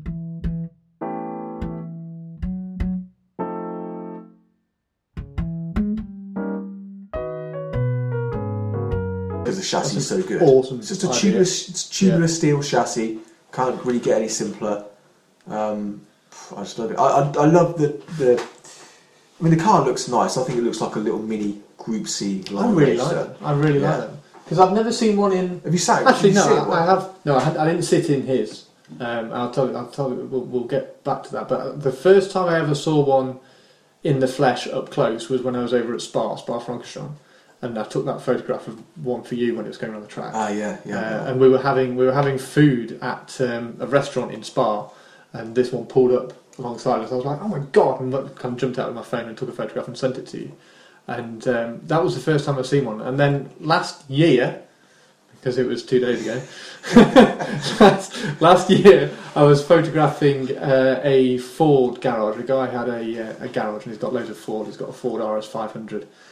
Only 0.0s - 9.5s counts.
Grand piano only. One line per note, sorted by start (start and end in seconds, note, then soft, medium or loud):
1.01 1.77 E3 medium
1.01 1.77 A3 medium
1.01 1.77 B3 medium
1.01 1.77 C#4 medium
1.01 1.77 G4 medium
3.39 4.14 F3 medium
3.39 4.14 A3 medium
3.39 4.14 C4 medium
3.39 4.14 D#4 medium
3.39 4.14 A4 medium
6.36 6.53 G3 medium
6.36 6.53 A#3 medium
6.36 6.53 C#4 medium
6.36 6.53 D#4 medium
6.36 6.53 A#4 medium
7.13 8.29 F#4 medium
7.13 7.71 B4 medium
7.13 7.51 D#5 medium
7.53 7.73 C#5 medium
7.73 8.14 B4 medium
8.12 8.30 A#4 medium
8.32 8.72 B3 medium
8.32 9.45 C#4 medium
8.32 8.93 G#4 medium
8.73 8.90 C#3 medium
8.73 8.90 A#3 medium
8.73 8.90 B3 medium
8.73 8.90 F#4 medium
8.91 9.32 A#4 medium
9.30 9.45 B3 soft
9.30 9.45 E4 medium
9.30 9.45 G#4 medium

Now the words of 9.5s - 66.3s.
because the chassis is so good. Awesome. It's just a idea. tubular, Yeah. steel chassis. Can't really get any simpler. Um, I just love it. I, I, I love the, the. I mean, the car looks nice. I think it looks like a little mini Group C. I really like them. I really Yeah. like them because I've never seen one in. Have you sat? Actually, you no. I, I have. No, I, had, I didn't sit in his. Um, I'll tell you. I'll tell you. We'll, we'll get back to that. But the first time I ever saw one in the flesh up close was when I was over at Spa, Spa Francorchamps, and I took that photograph of one for you when it was going around the track. Ah, yeah, yeah. Uh, yeah. and we were having we were having food at um, a restaurant in Spa, and this one pulled up alongside us. I was like, "Oh my god!" and kind of jumped out of my phone and took a photograph and sent it to you. And um, that was the first time I've seen one. And then last year, because it was two days ago, last, last year I was photographing uh, a Ford garage. A guy had a, uh, a garage and he's got loads of Ford. He's got a Ford RS 500,